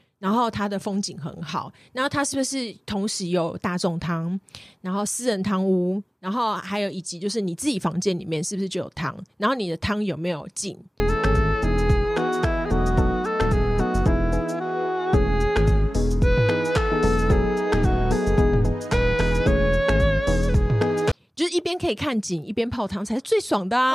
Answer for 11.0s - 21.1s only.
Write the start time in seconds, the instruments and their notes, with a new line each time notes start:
Already playing: sub bass E1, analog synth pad E3 A3 C#4, alto saxophone G#4
11.08 alto saxophone A4, shaker
11.24 sub bass G#1, synth pluck E3 A3 C#4 G#4, finger snap, cross-stick, shaker
11.35 kick, shaker
11.62 sub bass E1, synth pluck E3 B3 D#4 G#4, analog synth pad E3 B3 G#4 D#5, alto saxophone G#4, shaker
11.78 shaker
11.89 kick, shaker
12.16 synth pluck E3 B3 D#4 G#4, alto saxophone F#4, finger snap, cross-stick, shaker
12.33 shaker
12.43 alto saxophone E4, finger snap, kick, cross-stick, shaker
12.65 alto saxophone G#4
12.70 sub bass E1, synth pluck F#3 B3 D#4 A4, analog synth pad A3, alto saxophone F#4, shaker
12.86 shaker
12.97 synth pluck F#3 B3 D#4 A4, kick, shaker
13.24 alto saxophone A4, shaker
13.40 sub bass D#1, synth pluck F#3 B3 D#4 A4, finger snap, cross-stick, shaker
13.51 alto saxophone G#4, kick, shaker
13.78 synth pluck F#3 B3 D#4 A4, alto saxophone F#4, shaker
13.94 sub bass F#1, shaker
14.05 sub bass E1, synth pluck E3 B3 D#4 G#4, analog synth pad E3 G#4, alto saxophone E4, kick, shaker
14.32 synth pluck E3 B3 D#4 G#4, shaker
14.49 shaker
14.60 alto saxophone F#4
15.13 sub bass E1, synth pluck E3 A3 C#4 G#4, analog synth pad G#3 A3 C#4, alto saxophone G#4, kick, shaker
15.41 shaker
15.56 sub bass G#1, synth pluck E3 A3 C#4 G#4, finger snap, cross-stick, shaker
15.67 kick, shaker
15.94 sub bass E1, synth pluck E3 B3 D#4 G#4, analog synth pad E3 B3 D#4 G#4, open hi-hat, shaker
16.11 shaker
16.22 alto saxophone B4, kick, shaker
16.37 mid tom
16.48 synth pluck E3 B3 D#4 G#4, finger snap, cross-stick, shaker
16.65 shaker
16.75 alto saxophone A4, finger snap, kick, cross-stick, clap, shaker
16.91 synth pluck E3 B3 D#4 G#4
17.03 sub bass E1, synth pluck F#3 B3 D#4 A4, analog synth pad A3 D#4, open hi-hat, shaker
17.19 shaker
17.29 synth pluck F#3 B3 D#4 A4, alto saxophone G#4, kick, shaker
17.57 shaker
17.72 sub bass D#1, synth pluck F#3 B3 D#4 A4, finger snap, cross-stick, shaker
17.84 alto saxophone F#4, kick, shaker
18.10 synth pluck F#3 B3 D#4 A4, alto saxophone G#4, open hi-hat, shaker
18.27 sub bass F#1, shaker
18.37 sub bass E1, synth pluck E3 B3 D#4 G#4, analog synth pad E3 D#4 G#4, kick, shaker
18.54 mid tom
18.64 synth pluck E3 B3 D#4 G#4, shaker
18.81 shaker
18.92 sub bass D#1, alto saxophone B4, finger snap, kick, cross-stick, clap, shaker
19.19 sub bass E1, synth pluck E3 B3 D#4 G#4, finger snap, cross-stick, open hi-hat, shaker
19.35 shaker
19.46 sub bass E1, synth pluck E3 A3 C#4 G#4, analog synth pad G#3 A3 C#4, alto saxophone C#5, kick, shaker
19.73 shaker
19.88 sub bass G#1, synth pluck E3 A3 C#4 G#4, finger snap, cross-stick, shaker
20.00 kick, shaker
20.27 sub bass E1, synth pluck E3 B3 D#4 G#4, analog synth pad E3 B3 D#4 G#4, open hi-hat, shaker
20.43 shaker
20.49 alto saxophone B4
20.54 alto saxophone G#4, kick, shaker
20.70 mid tom
20.81 synth pluck E3 B3 D#4 G#4, finger snap, cross-stick, shaker
20.98 shaker
21.08 kick, cross-stick, clap, shaker